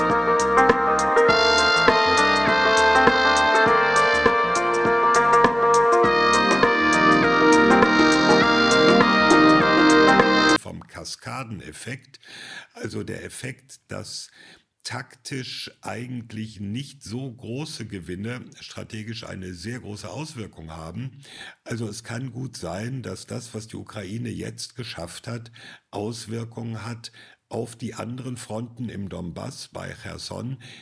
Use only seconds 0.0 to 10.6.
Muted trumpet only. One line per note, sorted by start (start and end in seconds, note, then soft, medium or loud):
1.29 1.90 F5 loud
1.88 2.49 D#5 loud
2.47 3.06 C5 loud
3.07 3.62 C5 medium
3.66 4.81 D5 loud
6.04 6.66 D#5 loud
6.64 7.25 D5 loud
7.24 7.82 A#4 loud
7.83 8.44 A#4 loud
8.42 9.03 F5 loud
9.01 9.63 D#5 loud
9.61 10.19 C5 loud
10.20 10.56 C5 loud